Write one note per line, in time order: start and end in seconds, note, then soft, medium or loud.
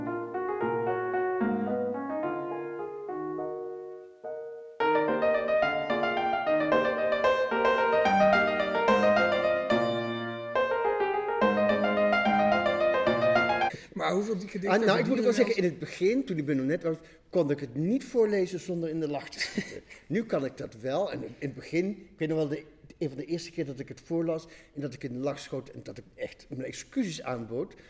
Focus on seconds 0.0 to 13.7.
0.07 0.23 F4 medium
0.07 0.46 A#4 soft
0.07 0.47 F5 soft
0.34 0.48 F#4 medium
0.48 0.62 G#4 medium
0.61 0.88 A#2 medium
0.61 0.88 A#4 medium
0.87 1.11 F#4 medium
0.87 1.26 C#5 soft
0.87 1.26 F#5 soft
1.13 1.38 F#4 medium
1.41 1.68 G#2 medium
1.41 1.65 A#3 medium
1.66 1.92 B3 medium
1.66 2.07 B4 soft
1.66 2.07 D#5 soft
1.66 2.07 F5 soft
1.94 2.09 C#4 medium
2.10 2.23 D#4 medium
2.23 2.50 D3 medium
2.23 2.79 F4 medium
2.51 2.92 A#4 soft
2.51 2.92 F5 soft
2.51 2.93 G#5 soft
2.79 3.08 G#4 medium
3.08 3.37 D#3 soft
3.08 3.91 F#4 medium
3.38 4.00 A#4 soft
3.38 4.00 D#5 soft
3.38 4.00 F#5 soft
4.24 4.65 A#4 soft
4.24 4.65 D#5 soft
4.24 4.65 F#5 soft
4.80 5.08 D#3 medium
4.80 4.94 A#4 loud
4.95 5.09 D5 medium
5.08 5.48 A#3 medium
5.08 5.48 G4 medium
5.08 5.48 A#4 medium
5.08 5.22 C5 medium
5.22 5.36 D#5 loud
5.34 5.49 D5 medium
5.48 5.62 D#5 loud
5.62 5.90 D3 medium
5.62 5.87 F5 loud
5.90 6.29 A#3 medium
5.90 6.30 F4 medium
5.90 6.30 G#4 medium
5.90 6.04 D5 loud
6.03 6.17 F5 loud
6.17 6.31 G5 medium
6.33 6.46 F5 medium
6.46 6.72 D#3 medium
6.46 6.60 D#5 loud
6.60 6.73 D5 medium
6.72 7.30 A#3 medium
6.72 7.30 G4 medium
6.72 6.85 C5 loud
6.85 6.99 D5 medium
6.98 7.12 D#5 medium
7.12 7.25 D5 loud
7.24 7.41 C5 loud
7.51 7.90 A#3 medium
7.51 7.91 G4 medium
7.51 7.65 A#4 medium
7.65 7.79 C5 loud
7.78 7.92 A#4 loud
7.92 8.06 D#5 loud
8.05 8.32 G2 medium
8.05 8.19 G5 loud
8.20 8.34 D#5 loud
8.33 8.72 A#3 medium
8.33 8.73 D#4 medium
8.33 8.73 G4 medium
8.33 8.47 F5 loud
8.47 8.61 D#5 loud
8.60 8.74 D5 loud
8.75 8.88 A#4 loud
8.88 9.15 G#2 medium
8.88 9.02 C5 loud
9.03 9.16 D#5 loud
9.16 9.57 F3 medium
9.16 9.57 C4 medium
9.16 9.57 F4 medium
9.16 9.30 F5 loud
9.32 9.45 D5 loud
9.44 9.69 D#5 loud
9.70 10.30 A#2 medium
9.70 10.38 A#3 medium
9.70 10.38 F4 medium
9.70 10.51 D5 loud
10.55 10.69 C5 loud
10.71 10.84 A#4 medium
10.85 10.98 G#4 medium
11.00 11.13 G4 medium
11.14 11.27 G#4 medium
11.28 11.41 A#4 medium
11.41 11.67 G#2 medium
11.41 11.54 C5 loud
11.57 11.69 D#5 loud
11.69 12.09 G#3 medium
11.69 12.09 C4 medium
11.69 12.09 D#4 medium
11.69 11.82 D5 loud
11.84 11.96 F5 medium
11.97 12.10 D#5 loud
12.12 12.25 F5 loud
12.25 12.51 G#2 medium
12.25 12.38 G5 loud
12.39 12.52 D#5 loud
12.52 12.91 F3 medium
12.52 12.91 C4 medium
12.52 12.92 F4 medium
12.52 12.65 F5 loud
12.66 12.79 D5 loud
12.80 12.93 D#5 loud
12.94 13.07 C5 loud
13.07 13.32 A#2 medium
13.07 13.20 D5 loud
13.21 13.34 D#5 loud
13.35 13.70 F3 medium
13.35 13.70 A#3 medium
13.35 13.70 F4 medium
13.35 13.48 F5 loud
13.49 13.61 G#5 loud
13.61 13.70 G5 loud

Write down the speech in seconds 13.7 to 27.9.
maar hoeveel die gedichten ah, Nou, ik moet wel zeggen, in het begin, toen ik ben nog net was, kon ik het niet voorlezen zonder in de lach te schieten. nu kan ik dat wel. En in het begin, ik weet nog wel, de, een van de eerste keer dat ik het voorlas en dat ik in de lach schoot en dat ik echt mijn excuses aanbood,